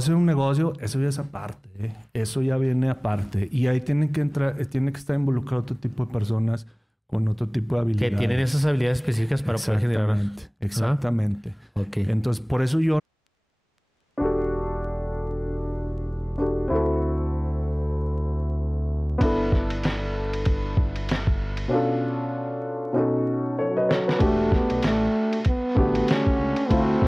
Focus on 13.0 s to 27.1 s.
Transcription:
14.18 analog synth bass E1, upright piano D4 F#4
14.22 upright piano G4 A4
16.38 upright piano D4 F#4 G4 A4
16.68 analog synth bass D2, upright piano C4 E4
16.72 upright piano F#4 A4
19.18 analog synth bass G1, upright piano B3 D4, kick, ride
19.22 upright piano E4 A4
19.52 kick, snare
19.70 ride
19.83 snare, hi-hat pedal, ride
20.33 ride
20.45 kick, ride
20.77 kick
20.96 ride
21.09 snare, hi-hat pedal, ride
21.27 kick
21.57 ride
21.68 upright piano B2 C#4 D4
21.73 upright piano F4 A4
22.93 upright piano B2 C#4 D#4
22.98 upright piano F#4 A4
23.59 trombone F#3, upright piano A4 C#5
23.77 upright piano B4 D#5
23.89 upright piano A4 C#5, snare
24.08 upright piano B4, snare
24.19 analog synth bass E1, upright piano A3 D4 F#4 G4, kick, ride
24.23 trombone A3
24.52 trombone B3, kick, snare
24.70 analog synth bass B1, ride
24.83 analog synth bass A1, trombone A3, snare, hi-hat pedal, ride
25.33 ride
25.45 trombone B3, kick, ride
25.75 analog synth bass A1, upright piano D3 A3 F#4 G4, kick
25.95 ride
26.08 trombone C#4, snare, hi-hat pedal, ride
26.27 kick
26.40 analog synth bass C#2
26.56 ride
26.67 analog synth bass D2, upright piano A3 C4, trombone B3, kick, ride
26.71 trombone C4, upright piano E4 F4
26.79 upright piano F#4
27.02 analog synth bass C2, kick, snare

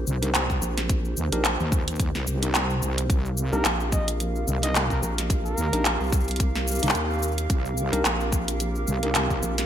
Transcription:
Already playing: analog synth pad C4 G4 A#4 C5
0.07 wobble bass C2, shaker
0.22 tine electric piano D4 D#4 G4 A#4, closed hi-hat, shaker
0.35 clap, closed hi-hat, shaker
0.50 kick, shaker
0.62 wobble bass A#1, shaker
0.78 snare, closed hi-hat, shaker
0.89 kick, closed hi-hat, shaker
1.05 shaker
1.17 wobble bass D#2, shaker
1.32 wobble bass A#1, tine electric piano D4 D#4 G4 A#4, closed hi-hat, shaker
1.45 clap, closed hi-hat, shaker
1.60 wobble bass D#2, shaker
1.72 kick, shaker
1.88 closed hi-hat, shaker
1.91 shaker
1.96 wobble bass D#2, kick, closed hi-hat, shaker
2.00 shaker
2.15 wobble bass C2, snare, shaker
2.27 wobble bass C2, shaker
2.43 tine electric piano D4 D#4 G4 A#4, closed hi-hat, shaker
2.55 clap, closed hi-hat, shaker
2.70 shaker
2.82 wobble bass C2, shaker
2.98 closed hi-hat, shaker
3.10 wobble bass C2, analog synth pad F5, kick, closed hi-hat, shaker
3.25 shaker
3.37 shaker
3.53 wobble bass C2, tine electric piano D4 D#4 G4 A#4, trumpet A#4, shaker
3.65 wobble bass A#1, clap, closed hi-hat, shaker
3.80 shaker
3.92 trumpet D#5, kick, shaker
4.08 closed hi-hat, shaker
4.20 closed hi-hat, shaker
4.36 shaker
4.47 wobble bass C2, shaker
4.63 tine electric piano D4 D#4 G4 A#4, trumpet D#5, closed hi-hat, shaker
4.75 clap, closed hi-hat, shaker
4.90 trumpet A#4, kick, shaker
5.02 wobble bass A#1, trumpet A#4, shaker
5.18 snare, closed hi-hat, shaker
5.30 kick, closed hi-hat, shaker
5.46 trumpet A#4, shaker
5.57 wobble bass D#2, shaker
5.73 wobble bass A#1, tine electric piano D4 D#4 G4 A#4, closed hi-hat, shaker
5.85 clap, closed hi-hat, shaker
6.00 wobble bass C2, shaker
6.04 shaker
6.07 shaker
6.10 kick, shaker
6.13 shaker
6.20 shaker
6.24 closed hi-hat, shaker
6.28 closed hi-hat, shaker
6.36 kick, closed hi-hat
6.40 closed hi-hat, shaker
6.56 snare, shaker
6.68 shaker
6.71 shaker
6.75 shaker
6.79 wobble bass C2, tine electric piano D4 D#4 G4 A#4, closed hi-hat, shaker
6.86 clap, shaker
6.89 shaker
6.92 wobble bass D#2, closed hi-hat, shaker
6.95 shaker
7.10 shaker
7.13 shaker
7.19 shaker
7.23 shaker
7.28 shaker
7.32 shaker
7.38 closed hi-hat, shaker
7.50 wobble bass C2, kick, closed hi-hat, shaker
7.65 shaker
7.77 shaker
7.93 wobble bass C2, tine electric piano D4 D#4 G4 A#4, closed hi-hat, shaker
8.05 wobble bass A#1, clap, closed hi-hat, shaker
8.21 shaker
8.32 kick, shaker
8.48 closed hi-hat, shaker
8.60 closed hi-hat, shaker
8.75 shaker
8.87 wobble bass C2, shaker
9.03 tine electric piano D4 D#4 G4 A#4, closed hi-hat
9.15 clap, closed hi-hat, shaker
9.30 kick, shaker
9.43 wobble bass A#1, shaker
9.58 snare, closed hi-hat, shaker

